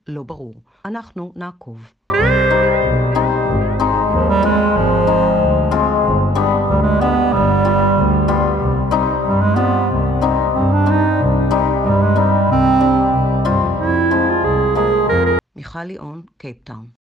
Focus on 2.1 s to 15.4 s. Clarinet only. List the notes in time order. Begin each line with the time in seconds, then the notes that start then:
2.13 C5
4.14 F3
4.29 G3
4.45 G#3
4.77 F3
6.69 G3
6.83 G#3
7.01 B3
7.33 G3
9.26 G3
9.41 G#3
9.56 B3
10.55 C4
10.73 D4
10.91 D#4
11.85 G3
12.02 G#3
12.18 G3
12.52 C4
13.79 E4
14.29 F4
14.44 G#4
14.76 G#4
15.09 A#4
15.26 A#4